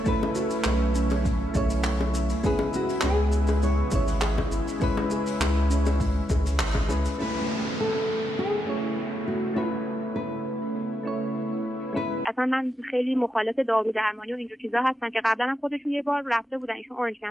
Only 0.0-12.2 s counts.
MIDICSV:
0, 0, Header, 1, 8, 480
1, 0, Start_track
1, 0, Tempo, 594059
1, 49, Time_signature, 4, 2, 24, 8
1, 9896, End_track
2, 0, Start_track
2, 0, Title_t, "Nylon-string guitar"
2, 0, Program_c, 0, 24
2, 62, Note_on_c, 0, 71, 94
2, 503, Note_off_c, 0, 71, 0
2, 540, Note_on_c, 0, 73, 78
2, 1462, Note_off_c, 0, 73, 0
2, 1985, Note_on_c, 0, 68, 104
2, 2201, Note_off_c, 0, 68, 0
2, 2226, Note_on_c, 0, 66, 88
2, 2441, Note_off_c, 0, 66, 0
2, 2462, Note_on_c, 0, 68, 97
2, 2903, Note_off_c, 0, 68, 0
2, 2935, Note_on_c, 0, 73, 92
2, 5300, Note_off_c, 0, 73, 0
2, 5833, Note_on_c, 0, 71, 91
2, 6303, Note_off_c, 0, 71, 0
2, 6306, Note_on_c, 0, 69, 80
2, 6745, Note_off_c, 0, 69, 0
2, 6778, Note_on_c, 0, 68, 78
2, 7303, Note_off_c, 0, 68, 0
2, 7303, Note_on_c, 0, 66, 78
2, 7495, Note_off_c, 0, 66, 0
2, 7495, Note_on_c, 0, 66, 72
2, 7724, Note_off_c, 0, 66, 0
2, 7727, Note_on_c, 0, 64, 81
2, 8176, Note_off_c, 0, 64, 0
2, 8207, Note_on_c, 0, 71, 74
2, 9136, Note_off_c, 0, 71, 0
2, 9671, Note_on_c, 0, 71, 96
2, 9896, Note_off_c, 0, 71, 0
2, 9896, End_track
3, 0, Start_track
3, 0, Title_t, "Steel pan"
3, 0, Program_c, 1, 114
3, 49, Note_on_c, 1, 69, 77
3, 266, Note_off_c, 1, 69, 0
3, 289, Note_on_c, 1, 66, 91
3, 425, Note_off_c, 1, 66, 0
3, 529, Note_on_c, 1, 64, 74
3, 746, Note_off_c, 1, 64, 0
3, 767, Note_on_c, 1, 61, 77
3, 997, Note_off_c, 1, 61, 0
3, 1970, Note_on_c, 1, 59, 81
3, 2187, Note_off_c, 1, 59, 0
3, 2450, Note_on_c, 1, 61, 98
3, 2585, Note_off_c, 1, 61, 0
3, 2931, Note_on_c, 1, 64, 82
3, 3147, Note_off_c, 1, 64, 0
3, 3409, Note_on_c, 1, 68, 111
3, 3627, Note_off_c, 1, 68, 0
3, 3892, Note_on_c, 1, 71, 85
3, 4108, Note_off_c, 1, 71, 0
3, 4133, Note_on_c, 1, 68, 98
3, 4267, Note_off_c, 1, 68, 0
3, 4372, Note_on_c, 1, 64, 73
3, 4588, Note_off_c, 1, 64, 0
3, 4607, Note_on_c, 1, 61, 78
3, 4837, Note_off_c, 1, 61, 0
3, 5327, Note_on_c, 1, 76, 79
3, 5545, Note_off_c, 1, 76, 0
3, 5565, Note_on_c, 1, 68, 101
3, 5784, Note_off_c, 1, 68, 0
3, 9896, End_track
4, 0, Start_track
4, 0, Title_t, "Synth keys"
4, 0, Program_c, 2, 88
4, 0, Control_c, 2, 64, 127
4, 0, Note_on_c, 2, 57, 82
4, 0, Note_on_c, 2, 61, 79
4, 0, Note_on_c, 2, 64, 78
4, 0, Note_on_c, 2, 73, 91
4, 35, Note_off_c, 2, 57, 0
4, 35, Note_on_c, 2, 57, 98
4, 45, Note_off_c, 2, 61, 0
4, 45, Note_on_c, 2, 61, 86
4, 55, Note_off_c, 2, 64, 0
4, 55, Note_on_c, 2, 64, 92
4, 64, Note_on_c, 2, 71, 106
4, 1215, Note_off_c, 2, 57, 0
4, 1220, Note_off_c, 2, 61, 0
4, 1225, Note_off_c, 2, 64, 0
4, 1230, Note_off_c, 2, 71, 0
4, 1241, Note_on_c, 2, 57, 87
4, 1252, Note_on_c, 2, 61, 80
4, 1261, Note_on_c, 2, 64, 82
4, 1270, Note_off_c, 2, 73, 0
4, 1270, Note_on_c, 2, 73, 100
4, 1938, Note_off_c, 2, 57, 0
4, 1943, Note_off_c, 2, 61, 0
4, 1948, Note_off_c, 2, 64, 0
4, 1952, Note_off_c, 2, 73, 0
4, 1967, Note_on_c, 2, 56, 93
4, 1978, Note_on_c, 2, 61, 90
4, 1981, Control_c, 2, 64, 0
4, 1989, Note_on_c, 2, 64, 85
4, 1993, Note_on_c, 2, 71, 110
4, 2139, Control_c, 2, 64, 127
4, 3141, Note_off_c, 2, 56, 0
4, 3146, Note_off_c, 2, 61, 0
4, 3152, Note_off_c, 2, 64, 0
4, 3154, Note_off_c, 2, 71, 0
4, 3165, Note_on_c, 2, 56, 85
4, 3174, Note_on_c, 2, 61, 76
4, 3182, Note_on_c, 2, 64, 82
4, 3195, Note_on_c, 2, 73, 99
4, 3860, Note_off_c, 2, 56, 0
4, 3864, Note_off_c, 2, 61, 0
4, 3869, Note_off_c, 2, 64, 0
4, 3875, Note_off_c, 2, 73, 0
4, 3877, Note_on_c, 2, 56, 103
4, 3890, Note_on_c, 2, 61, 92
4, 3899, Note_on_c, 2, 64, 90
4, 3907, Note_on_c, 2, 71, 112
4, 5056, Note_off_c, 2, 56, 0
4, 5062, Note_off_c, 2, 61, 0
4, 5067, Note_off_c, 2, 64, 0
4, 5071, Note_off_c, 2, 71, 0
4, 5565, Note_on_c, 2, 56, 73
4, 5571, Note_on_c, 2, 64, 64
4, 5572, Note_on_c, 2, 61, 71
4, 5581, Note_on_c, 2, 71, 84
4, 5780, Note_off_c, 2, 56, 0
4, 5783, Note_off_c, 2, 61, 0
4, 5783, Note_off_c, 2, 64, 0
4, 5788, Note_off_c, 2, 71, 0
4, 5805, Note_on_c, 2, 57, 80
4, 5811, Note_on_c, 2, 61, 75
4, 5819, Control_c, 2, 64, 0
4, 5820, Note_on_c, 2, 64, 69
4, 5832, Note_on_c, 2, 71, 86
4, 5967, Control_c, 2, 64, 127
4, 6980, Note_off_c, 2, 57, 0
4, 6983, Note_off_c, 2, 61, 0
4, 6987, Note_off_c, 2, 64, 0
4, 6993, Note_off_c, 2, 71, 0
4, 6997, Note_on_c, 2, 57, 69
4, 7004, Note_on_c, 2, 61, 63
4, 7017, Note_on_c, 2, 64, 63
4, 7024, Note_on_c, 2, 73, 79
4, 7696, Note_off_c, 2, 57, 0
4, 7700, Note_off_c, 2, 61, 0
4, 7706, Note_off_c, 2, 64, 0
4, 7710, Note_off_c, 2, 73, 0
4, 7711, Note_on_c, 2, 57, 83
4, 7722, Note_on_c, 2, 61, 71
4, 7728, Note_on_c, 2, 64, 76
4, 7738, Note_on_c, 2, 71, 94
4, 8893, Note_off_c, 2, 57, 0
4, 8898, Note_off_c, 2, 61, 0
4, 8901, Note_off_c, 2, 64, 0
4, 8907, Note_off_c, 2, 71, 0
4, 8915, Note_on_c, 2, 57, 73
4, 8926, Note_on_c, 2, 61, 65
4, 8933, Note_on_c, 2, 64, 66
4, 8947, Note_on_c, 2, 73, 79
4, 9615, Note_off_c, 2, 57, 0
4, 9620, Note_off_c, 2, 61, 0
4, 9624, Note_off_c, 2, 64, 0
4, 9631, Note_off_c, 2, 73, 0
4, 9638, Note_on_c, 2, 56, 85
4, 9651, Note_on_c, 2, 61, 79
4, 9658, Note_on_c, 2, 64, 77
4, 9660, Control_c, 2, 64, 0
4, 9665, Note_on_c, 2, 71, 92
4, 9818, Control_c, 2, 64, 127
4, 9896, Note_off_c, 2, 56, 0
4, 9896, Note_off_c, 2, 61, 0
4, 9896, Note_off_c, 2, 64, 0
4, 9896, Note_off_c, 2, 71, 0
4, 9896, End_track
5, 0, Start_track
5, 0, Title_t, "Analog synth pad"
5, 0, Program_c, 3, 89
5, 0, Note_on_c, 3, 49, 84
5, 0, Note_on_c, 3, 57, 83
5, 0, Note_on_c, 3, 64, 103
5, 55, Note_on_c, 3, 61, 75
5, 1937, Note_off_c, 3, 64, 0
5, 1939, Note_off_c, 3, 57, 0
5, 1953, Note_off_c, 3, 61, 0
5, 1973, Note_on_c, 3, 59, 77
5, 1973, Note_on_c, 3, 64, 99
5, 1976, Note_on_c, 3, 56, 80
5, 3872, Note_off_c, 3, 59, 0
5, 3887, Note_on_c, 3, 61, 84
5, 5776, Note_off_c, 3, 49, 0
5, 5779, Note_off_c, 3, 64, 0
5, 5780, Note_off_c, 3, 56, 0
5, 5789, Note_off_c, 3, 61, 0
5, 5809, Note_on_c, 3, 59, 68
5, 5810, Note_on_c, 3, 57, 72
5, 5811, Note_on_c, 3, 49, 75
5, 5811, Note_on_c, 3, 64, 90
5, 9617, Note_off_c, 3, 57, 0
5, 9659, Note_on_c, 3, 56, 69
5, 9896, Note_off_c, 3, 49, 0
5, 9896, Note_off_c, 3, 56, 0
5, 9896, Note_off_c, 3, 59, 0
5, 9896, Note_off_c, 3, 64, 0
5, 9896, End_track
6, 0, Start_track
6, 0, Title_t, "Sub bass"
6, 0, Program_c, 4, 38
6, 528, Note_on_c, 4, 35, 108
6, 1177, Note_off_c, 4, 35, 0
6, 1252, Note_on_c, 4, 35, 85
6, 1899, Note_off_c, 4, 35, 0
6, 2452, Note_on_c, 4, 37, 102
6, 3099, Note_off_c, 4, 37, 0
6, 3171, Note_on_c, 4, 32, 85
6, 3579, Note_off_c, 4, 32, 0
6, 3645, Note_on_c, 4, 32, 91
6, 3724, Note_off_c, 4, 32, 0
6, 4365, Note_on_c, 4, 37, 103
6, 5016, Note_off_c, 4, 37, 0
6, 5087, Note_on_c, 4, 37, 89
6, 5327, Note_on_c, 4, 32, 94
6, 5339, Note_off_c, 4, 37, 0
6, 5567, Note_on_c, 4, 37, 86
6, 5579, Note_off_c, 4, 32, 0
6, 5719, Note_off_c, 4, 37, 0
6, 9896, End_track
7, 0, Start_track
7, 0, Title_t, "Downlifter"
7, 0, Program_c, 5, 103
7, 5806, Note_on_c, 5, 60, 57
7, 9648, Note_off_c, 5, 60, 0
7, 9896, End_track
8, 0, Start_track
8, 0, Title_t, "Drums"
8, 43, Note_on_c, 9, 82, 46
8, 44, Note_on_c, 9, 46, 55
8, 49, Note_on_c, 9, 36, 115
8, 123, Note_off_c, 9, 82, 0
8, 125, Note_off_c, 9, 46, 0
8, 130, Note_off_c, 9, 36, 0
8, 185, Note_on_c, 9, 60, 92
8, 266, Note_off_c, 9, 60, 0
8, 282, Note_on_c, 9, 82, 81
8, 363, Note_off_c, 9, 82, 0
8, 407, Note_on_c, 9, 46, 71
8, 408, Note_on_c, 9, 82, 58
8, 488, Note_off_c, 9, 46, 0
8, 489, Note_off_c, 9, 82, 0
8, 515, Note_on_c, 9, 82, 50
8, 518, Note_on_c, 9, 39, 90
8, 518, Note_on_c, 9, 46, 52
8, 534, Note_on_c, 9, 60, 63
8, 596, Note_off_c, 9, 82, 0
8, 598, Note_off_c, 9, 46, 0
8, 599, Note_off_c, 9, 39, 0
8, 615, Note_off_c, 9, 60, 0
8, 767, Note_on_c, 9, 82, 79
8, 848, Note_off_c, 9, 82, 0
8, 886, Note_on_c, 9, 46, 64
8, 888, Note_on_c, 9, 82, 63
8, 901, Note_on_c, 9, 60, 91
8, 967, Note_off_c, 9, 46, 0
8, 969, Note_off_c, 9, 82, 0
8, 981, Note_off_c, 9, 60, 0
8, 1007, Note_on_c, 9, 46, 62
8, 1011, Note_on_c, 9, 36, 95
8, 1011, Note_on_c, 9, 82, 49
8, 1088, Note_off_c, 9, 46, 0
8, 1091, Note_off_c, 9, 82, 0
8, 1092, Note_off_c, 9, 36, 0
8, 1247, Note_on_c, 9, 82, 75
8, 1253, Note_on_c, 9, 36, 105
8, 1259, Note_on_c, 9, 60, 58
8, 1328, Note_off_c, 9, 82, 0
8, 1333, Note_off_c, 9, 36, 0
8, 1340, Note_off_c, 9, 60, 0
8, 1375, Note_on_c, 9, 82, 61
8, 1379, Note_on_c, 9, 46, 66
8, 1455, Note_off_c, 9, 82, 0
8, 1460, Note_off_c, 9, 46, 0
8, 1482, Note_on_c, 9, 82, 53
8, 1488, Note_on_c, 9, 39, 95
8, 1493, Note_on_c, 9, 46, 65
8, 1563, Note_off_c, 9, 82, 0
8, 1569, Note_off_c, 9, 39, 0
8, 1574, Note_off_c, 9, 46, 0
8, 1621, Note_on_c, 9, 60, 90
8, 1702, Note_off_c, 9, 60, 0
8, 1732, Note_on_c, 9, 82, 82
8, 1813, Note_off_c, 9, 82, 0
8, 1856, Note_on_c, 9, 46, 62
8, 1856, Note_on_c, 9, 82, 56
8, 1937, Note_off_c, 9, 46, 0
8, 1937, Note_off_c, 9, 82, 0
8, 1964, Note_on_c, 9, 46, 55
8, 1968, Note_on_c, 9, 82, 54
8, 1973, Note_on_c, 9, 36, 106
8, 2045, Note_off_c, 9, 46, 0
8, 2049, Note_off_c, 9, 82, 0
8, 2054, Note_off_c, 9, 36, 0
8, 2092, Note_on_c, 9, 60, 92
8, 2173, Note_off_c, 9, 60, 0
8, 2210, Note_on_c, 9, 82, 66
8, 2291, Note_off_c, 9, 82, 0
8, 2333, Note_on_c, 9, 46, 74
8, 2339, Note_on_c, 9, 82, 59
8, 2414, Note_off_c, 9, 46, 0
8, 2420, Note_off_c, 9, 82, 0
8, 2433, Note_on_c, 9, 39, 95
8, 2440, Note_on_c, 9, 46, 59
8, 2443, Note_on_c, 9, 82, 50
8, 2457, Note_on_c, 9, 60, 56
8, 2513, Note_off_c, 9, 39, 0
8, 2521, Note_off_c, 9, 46, 0
8, 2524, Note_off_c, 9, 82, 0
8, 2537, Note_off_c, 9, 60, 0
8, 2682, Note_on_c, 9, 82, 77
8, 2762, Note_off_c, 9, 82, 0
8, 2805, Note_on_c, 9, 82, 54
8, 2811, Note_on_c, 9, 46, 70
8, 2818, Note_on_c, 9, 60, 87
8, 2886, Note_off_c, 9, 82, 0
8, 2892, Note_off_c, 9, 46, 0
8, 2899, Note_off_c, 9, 60, 0
8, 2922, Note_on_c, 9, 46, 63
8, 2928, Note_on_c, 9, 82, 52
8, 3003, Note_off_c, 9, 46, 0
8, 3008, Note_off_c, 9, 82, 0
8, 3159, Note_on_c, 9, 82, 82
8, 3165, Note_on_c, 9, 60, 62
8, 3171, Note_on_c, 9, 36, 105
8, 3240, Note_off_c, 9, 82, 0
8, 3245, Note_off_c, 9, 60, 0
8, 3252, Note_off_c, 9, 36, 0
8, 3292, Note_on_c, 9, 82, 53
8, 3294, Note_on_c, 9, 46, 67
8, 3373, Note_off_c, 9, 82, 0
8, 3375, Note_off_c, 9, 46, 0
8, 3402, Note_on_c, 9, 46, 61
8, 3403, Note_on_c, 9, 82, 45
8, 3404, Note_on_c, 9, 39, 95
8, 3483, Note_off_c, 9, 46, 0
8, 3484, Note_off_c, 9, 82, 0
8, 3485, Note_off_c, 9, 39, 0
8, 3538, Note_on_c, 9, 36, 54
8, 3540, Note_on_c, 9, 60, 96
8, 3619, Note_off_c, 9, 36, 0
8, 3621, Note_off_c, 9, 60, 0
8, 3649, Note_on_c, 9, 82, 84
8, 3730, Note_off_c, 9, 82, 0
8, 3774, Note_on_c, 9, 46, 59
8, 3782, Note_on_c, 9, 82, 58
8, 3855, Note_off_c, 9, 46, 0
8, 3863, Note_off_c, 9, 82, 0
8, 3885, Note_on_c, 9, 82, 56
8, 3888, Note_on_c, 9, 46, 69
8, 3891, Note_on_c, 9, 36, 115
8, 3966, Note_off_c, 9, 82, 0
8, 3969, Note_off_c, 9, 46, 0
8, 3972, Note_off_c, 9, 36, 0
8, 4018, Note_on_c, 9, 60, 98
8, 4099, Note_off_c, 9, 60, 0
8, 4125, Note_on_c, 9, 82, 68
8, 4205, Note_off_c, 9, 82, 0
8, 4254, Note_on_c, 9, 82, 57
8, 4255, Note_on_c, 9, 46, 74
8, 4335, Note_off_c, 9, 82, 0
8, 4336, Note_off_c, 9, 46, 0
8, 4366, Note_on_c, 9, 82, 48
8, 4368, Note_on_c, 9, 46, 54
8, 4375, Note_on_c, 9, 39, 107
8, 4380, Note_on_c, 9, 60, 62
8, 4447, Note_off_c, 9, 82, 0
8, 4449, Note_off_c, 9, 46, 0
8, 4456, Note_off_c, 9, 39, 0
8, 4461, Note_off_c, 9, 60, 0
8, 4611, Note_on_c, 9, 82, 85
8, 4691, Note_off_c, 9, 82, 0
8, 4734, Note_on_c, 9, 82, 66
8, 4736, Note_on_c, 9, 46, 66
8, 4740, Note_on_c, 9, 60, 89
8, 4814, Note_off_c, 9, 82, 0
8, 4816, Note_off_c, 9, 46, 0
8, 4821, Note_off_c, 9, 60, 0
8, 4849, Note_on_c, 9, 36, 95
8, 4849, Note_on_c, 9, 46, 68
8, 4850, Note_on_c, 9, 82, 49
8, 4929, Note_off_c, 9, 46, 0
8, 4930, Note_off_c, 9, 36, 0
8, 4930, Note_off_c, 9, 82, 0
8, 5085, Note_on_c, 9, 82, 84
8, 5088, Note_on_c, 9, 36, 103
8, 5099, Note_on_c, 9, 60, 68
8, 5166, Note_off_c, 9, 82, 0
8, 5169, Note_off_c, 9, 36, 0
8, 5179, Note_off_c, 9, 60, 0
8, 5215, Note_on_c, 9, 46, 65
8, 5223, Note_on_c, 9, 82, 61
8, 5296, Note_off_c, 9, 46, 0
8, 5304, Note_off_c, 9, 82, 0
8, 5326, Note_on_c, 9, 39, 107
8, 5326, Note_on_c, 9, 46, 65
8, 5332, Note_on_c, 9, 82, 51
8, 5407, Note_off_c, 9, 39, 0
8, 5407, Note_off_c, 9, 46, 0
8, 5413, Note_off_c, 9, 82, 0
8, 5452, Note_on_c, 9, 60, 95
8, 5454, Note_on_c, 9, 36, 56
8, 5532, Note_off_c, 9, 60, 0
8, 5535, Note_off_c, 9, 36, 0
8, 5572, Note_on_c, 9, 82, 74
8, 5653, Note_off_c, 9, 82, 0
8, 5698, Note_on_c, 9, 82, 59
8, 5702, Note_on_c, 9, 46, 73
8, 5779, Note_off_c, 9, 82, 0
8, 5782, Note_off_c, 9, 46, 0
8, 7610, Note_on_c, 9, 46, 53
8, 7691, Note_off_c, 9, 46, 0
8, 8083, Note_on_c, 9, 46, 55
8, 8164, Note_off_c, 9, 46, 0
8, 8575, Note_on_c, 9, 46, 58
8, 8655, Note_off_c, 9, 46, 0
8, 8680, Note_on_c, 9, 46, 57
8, 8760, Note_off_c, 9, 46, 0
8, 9051, Note_on_c, 9, 46, 56
8, 9131, Note_off_c, 9, 46, 0
8, 9167, Note_on_c, 9, 46, 51
8, 9247, Note_off_c, 9, 46, 0
8, 9530, Note_on_c, 9, 46, 55
8, 9611, Note_off_c, 9, 46, 0
8, 9639, Note_on_c, 9, 46, 52
8, 9720, Note_off_c, 9, 46, 0
8, 9896, End_track
0, 0, End_of_file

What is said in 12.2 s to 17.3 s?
اصلا من خیلی مخالف دارو درمانی و اینجور چیزا هستن که قبلا هم خودشون یه بار رفته بودن ایشون اورنج